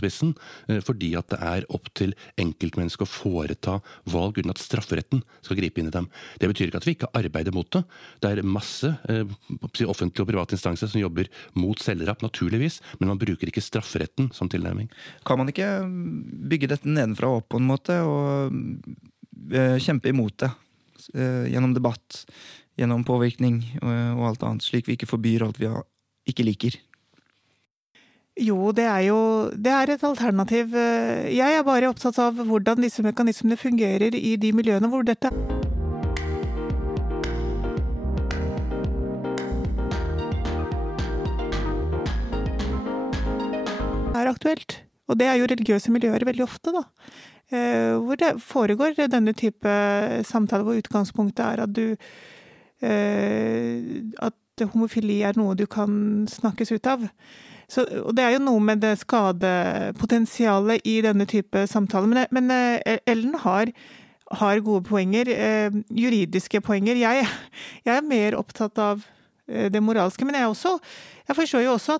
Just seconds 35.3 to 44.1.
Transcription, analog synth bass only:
35.36 35.46 G#1 medium
35.49 35.59 A#1 medium
35.63 35.92 D#2 loud
36.03 36.13 F2 loud
36.16 36.35 D#2 medium
36.70 36.89 C2 loud
37.24 37.52 A#1 medium
37.50 37.70 G1 medium
37.77 37.96 C2 loud
38.04 38.23 C2 loud
38.31 38.50 D#2 medium
38.84 39.04 C2 medium
39.51 39.61 A#1 medium
39.65 39.74 G#1 medium
39.78 39.88 A#1 medium
39.92 40.20 D#2 loud
40.32 40.41 F2 medium
40.45 40.64 D#2 medium
40.99 41.18 A#1 medium
41.52 41.81 G1 medium
41.79 41.98 D#2 medium
42.06 42.25 G#1 loud
42.32 42.52 G#1 medium
42.59 42.78 C2 medium
43.13 43.32 G#1 loud
43.80 43.89 G1 medium
43.93 44.03 G#1 medium
44.07 44.14 A#1 medium

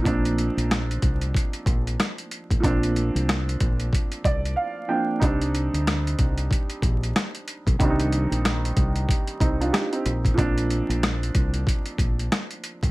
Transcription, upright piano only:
0.00 2.58 F3 medium
0.00 2.59 A#3 medium
0.00 0.05 C4 medium
0.00 5.20 D#4 medium
0.05 2.59 C4 medium
0.05 2.60 D4 medium
2.60 4.84 F3 medium
2.60 4.84 A#3 medium
2.60 4.85 C4 medium
2.64 4.86 D4 medium
4.25 4.55 D5 medium
4.56 4.87 F5 medium
4.88 5.21 F3 medium
4.88 5.21 A#3 soft
4.88 5.21 C4 soft
4.88 5.22 D4 medium
4.88 5.19 G5 medium
5.20 7.75 G3 medium
5.20 7.76 C4 medium
5.20 7.75 D#4 medium
5.24 7.77 D4 medium
7.79 10.01 D#3 medium
7.79 10.02 G3 medium
7.79 9.07 C4 medium
7.83 7.89 D4 medium
7.89 9.11 D#4 medium
9.40 9.59 C4 medium
9.40 9.59 D#4 medium
9.60 9.73 D4 medium
9.60 9.73 F4 medium
9.73 9.91 D#4 medium
9.73 9.91 G4 medium
9.92 10.23 C4 medium
9.92 10.23 D#4 medium
10.34 12.90 F3 medium
10.34 12.91 A#3 medium
10.34 12.91 C4 medium
10.38 12.91 D4 medium

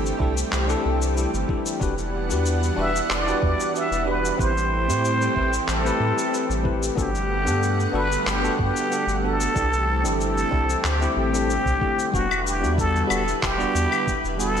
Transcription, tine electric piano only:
0.00 0.16 D4 medium
0.00 0.16 E4 medium
0.00 0.17 G4 medium
0.00 0.17 A4 medium
0.19 0.32 D4 medium
0.19 0.32 E4 medium
0.19 0.33 G4 medium
0.19 0.33 A4 loud
0.67 1.12 D4 medium
0.67 1.13 E4 medium
0.67 1.13 G4 medium
0.67 1.14 A4 loud
1.15 1.29 D4 medium
1.15 1.29 E4 medium
1.15 1.30 G4 medium
1.15 1.30 A4 medium
1.48 1.77 D4 medium
1.48 1.77 E4 medium
1.48 1.78 G4 medium
1.48 1.78 A4 medium
1.80 1.93 D4 medium
1.80 1.94 F#4 medium
1.80 1.94 G4 medium
1.80 1.95 B4 loud
2.29 2.74 D4 medium
2.29 2.75 F#4 medium
2.29 2.75 G4 medium
2.29 2.75 B4 medium
2.76 2.90 D4 medium
2.76 2.90 F#4 medium
2.76 2.91 G4 medium
2.76 2.91 B4 medium
3.26 3.71 D4 loud
3.26 3.71 F#4 medium
3.26 3.72 G4 medium
3.26 3.72 B4 loud
3.74 3.87 D4 medium
3.74 3.87 F#4 medium
3.74 3.88 G4 medium
3.74 3.89 B4 medium
4.05 4.35 D4 medium
4.05 4.35 F#4 medium
4.05 4.36 G4 medium
4.05 4.36 B4 medium
4.37 4.51 C4 medium
4.37 4.51 E4 medium
4.37 4.52 G4 medium
4.37 4.52 B4 loud
4.87 5.32 C4 medium
4.87 5.33 E4 medium
4.87 5.33 G4 medium
4.87 5.34 C5 medium
5.35 5.48 C4 medium
5.35 5.49 E4 medium
5.35 5.49 G4 medium
5.35 5.50 B4 loud
5.84 6.29 C4 medium
5.84 6.29 E4 medium
5.84 6.30 G4 medium
5.84 6.30 B4 loud
6.31 6.45 C4 medium
6.31 6.45 E4 medium
6.31 6.46 G4 medium
6.31 6.46 B4 medium
6.63 6.93 C4 medium
6.63 6.93 E4 medium
6.63 6.94 G4 medium
6.63 6.94 B4 medium
6.95 7.09 B3 medium
6.95 7.10 D4 medium
6.95 7.10 F#4 medium
6.95 7.10 A4 loud
7.45 7.90 B3 medium
7.45 7.90 D4 medium
7.45 7.91 A4 medium
7.45 7.91 F#5 medium
7.92 8.06 B3 medium
7.92 8.06 D4 medium
7.92 8.07 F#4 medium
7.92 8.07 A4 loud
8.42 8.87 B3 medium
8.42 8.87 D4 medium
8.42 8.88 F#4 medium
8.42 8.88 A4 loud
8.90 9.03 B3 medium
8.90 9.04 D4 medium
8.90 9.04 F#4 medium
8.90 9.05 A4 medium
9.23 9.52 B3 medium
9.23 9.52 D4 medium
9.23 9.53 F#4 medium
9.23 9.53 A4 medium
9.54 9.68 D4 medium
9.54 9.68 E4 medium
9.54 9.69 G4 medium
9.54 9.69 A4 loud
10.03 10.48 D4 medium
10.03 10.49 E4 medium
10.03 10.49 G4 medium
10.03 10.49 A4 medium
10.51 10.64 D4 medium
10.51 10.65 E4 medium
10.51 10.65 G4 medium
10.51 10.65 A4 loud
11.00 11.30 A3 medium
11.00 11.30 C4 medium
11.00 11.31 E4 medium
11.00 11.31 G4 loud
11.33 11.52 A3 medium
11.33 11.52 C4 medium
11.33 11.53 E4 medium
11.33 11.53 A4 medium
11.79 12.09 A3 medium
11.79 12.10 C4 medium
11.79 12.10 E4 medium
11.79 12.11 G4 medium
12.12 12.25 G3 medium
12.12 12.26 B3 medium
12.12 12.26 D4 medium
12.12 12.27 F#4 loud
12.60 13.06 G3 medium
12.60 13.06 B3 medium
12.60 13.07 D4 medium
12.60 13.07 F#4 medium
13.08 13.22 G3 loud
13.08 13.22 B3 medium
13.08 13.22 D4 medium
13.08 13.23 F#4 loud
13.57 13.87 G3 loud
13.57 13.88 B3 medium
13.57 13.88 D4 medium
13.57 13.89 F#4 loud
13.90 14.09 G3 medium
13.90 14.10 B3 medium
13.90 14.10 D4 medium
13.90 14.11 G4 medium
14.37 14.60 G3 medium
14.37 14.60 B3 medium
14.37 14.60 D4 medium
14.37 14.60 F#4 medium

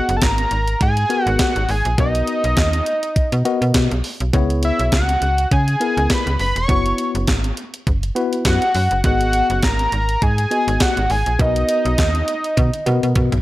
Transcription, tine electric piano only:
0.00 0.22 B3 medium
0.00 0.22 F#4 medium
0.00 0.22 G#4 medium
0.00 0.22 D#5 medium
1.10 1.56 B3 medium
1.10 1.56 F#4 medium
1.10 1.56 G#4 medium
1.10 1.56 A#4 medium
1.98 2.57 B3 medium
1.98 2.57 F#4 medium
1.98 2.58 A#4 medium
1.98 2.58 D#5 medium
3.45 3.91 B3 medium
3.45 3.91 F#4 medium
3.45 3.91 A#4 medium
3.45 3.92 D#5 loud
4.33 4.93 B3 medium
4.33 4.93 E4 medium
4.33 4.93 G#4 medium
4.33 4.93 C#5 loud
5.80 6.27 B3 medium
5.80 6.27 E4 medium
5.80 6.27 G#4 medium
5.80 6.27 A#4 medium
6.68 7.28 B3 medium
6.68 7.28 E4 medium
6.68 7.28 F#4 medium
6.68 7.28 C#5 medium
8.15 8.62 B3 medium
8.15 8.62 E4 medium
8.15 8.62 F#4 medium
8.15 8.62 B4 loud
9.04 9.63 B3 medium
9.04 9.63 F#4 medium
9.04 9.63 G#4 medium
9.04 9.64 D#5 medium
10.51 10.97 B3 medium
10.51 10.97 F#4 medium
10.51 10.97 G#4 medium
10.51 10.97 D#5 medium
11.39 11.98 B3 medium
11.39 11.98 F#4 medium
11.39 11.99 A#4 medium
11.39 11.99 D#5 medium
12.86 13.32 B3 medium
12.86 13.33 F#4 medium
12.86 13.33 A#4 medium
12.86 13.33 D#5 medium

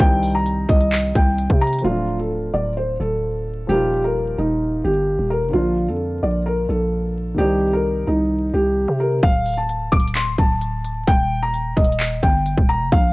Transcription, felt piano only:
0.00 0.32 G5 loud
0.35 0.67 A#5 medium
0.69 1.12 D#5 medium
1.16 1.59 G5 medium
1.61 1.80 A#5 medium
1.85 2.17 F4 loud
2.19 2.52 A4 medium
2.54 2.72 D5 medium
2.77 2.95 C5 medium
3.00 3.65 A4 medium
3.69 4.02 G4 loud
4.04 4.37 A#4 medium
4.38 4.82 D#4 medium
4.84 5.28 G4 medium
5.30 5.49 A#4 medium
5.53 5.86 F4 medium
5.88 6.21 A4 medium
6.23 6.41 D5 medium
6.46 6.64 A#4 medium
6.69 7.34 A4 medium
7.38 7.71 G4 loud
7.73 8.06 A#4 medium
8.07 8.51 D#4 medium
8.54 8.97 G4 medium
9.00 9.18 A#4 medium
9.23 9.56 F5 loud
9.57 9.90 A5 medium
9.92 10.10 D6 medium
10.15 10.34 C6 medium
10.39 11.04 A5 medium
11.07 11.40 G5 loud
11.43 11.75 A#5 medium
11.76 12.20 D#5 medium
12.23 12.66 G5 medium
12.69 12.88 A#5 medium
12.92 13.12 F5 loud

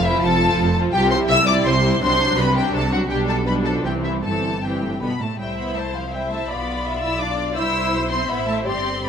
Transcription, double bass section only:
0.00 0.18 F1 medium
0.23 0.54 F1 medium
0.57 0.89 F1 medium
0.92 1.24 C2 medium
1.28 1.60 C2 medium
1.64 1.96 C2 medium
2.00 2.32 C2 medium
2.36 2.68 C2 medium
2.73 3.05 C2 medium
3.09 3.80 B1 medium
3.83 4.23 C2 medium
4.23 5.00 G1 soft
5.01 5.09 G1 soft
5.39 6.45 C2 soft
6.49 7.57 B1 soft
7.57 7.93 C2 medium
7.93 8.30 B1 medium
8.29 8.67 A1 medium
8.67 9.08 G1 soft

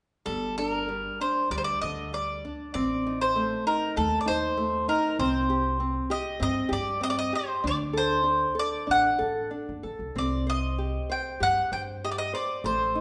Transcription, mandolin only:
0.26 0.57 A4 medium
0.58 0.69 A4 medium
0.69 1.21 A#4 medium
1.21 1.50 C5 medium
1.51 1.57 D5 medium
1.58 1.64 C5 medium
1.64 1.81 D5 medium
1.81 2.14 D#5 medium
2.14 2.71 D5 medium
2.74 3.21 D5 medium
3.21 3.66 C5 medium
3.67 3.97 A#4 medium
3.97 4.20 A4 medium
4.21 4.27 D5 medium
4.28 4.89 C5 medium
4.89 5.19 A#4 medium
5.20 6.11 C5 medium
6.11 6.41 D#5 medium
6.43 6.72 D#5 medium
6.73 7.03 D5 medium
7.03 7.10 D#5 medium
7.10 7.17 D5 medium
7.19 7.35 D#5 medium
7.35 7.66 C5 medium
7.67 7.75 D5 medium
7.97 8.59 C5 medium
8.59 8.91 D5 medium
8.91 9.49 F#5 medium
10.18 10.49 D5 medium
10.50 11.13 D#5 medium
11.12 11.42 G5 medium
11.43 11.72 F#5 medium
11.73 11.81 G5 medium
12.05 12.11 D#5 medium
12.12 12.18 D5 medium
12.18 12.34 D#5 medium
12.35 12.65 D5 medium
12.66 13.01 C5 medium

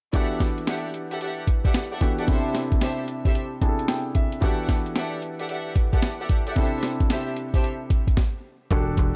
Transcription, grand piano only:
0.13 1.97 E3 medium
0.13 1.97 B3 medium
0.13 1.97 D4 medium
0.13 1.98 F#4 medium
0.13 1.98 G4 medium
0.13 1.98 A4 medium
2.01 2.28 E3 medium
2.01 2.28 B3 medium
2.01 2.26 D4 medium
2.01 2.28 F#4 medium
2.01 2.27 G4 medium
2.01 2.28 A4 medium
2.27 3.58 C3 medium
2.27 3.59 D4 medium
2.27 3.59 E4 medium
2.27 3.59 G4 medium
2.27 3.60 A4 medium
3.61 4.42 C3 medium
3.61 4.41 D4 medium
3.61 4.42 E4 soft
3.61 4.42 G4 medium
3.61 3.70 G#4 soft
3.61 3.87 A5 medium
3.69 4.42 A4 medium
3.89 4.14 G5 medium
4.16 4.40 E5 medium
4.41 6.52 E3 medium
4.41 6.52 B3 medium
4.41 6.52 D4 medium
4.41 6.53 F#4 medium
4.41 6.53 G4 medium
4.41 6.53 A4 medium
6.55 8.13 C3 medium
6.55 8.14 D4 medium
6.55 8.14 E4 medium
6.55 8.14 G4 medium
6.55 8.15 A4 medium
8.71 9.16 D4 medium
8.71 9.16 F#4 medium
8.71 9.16 G4 medium
8.71 9.16 A4 medium

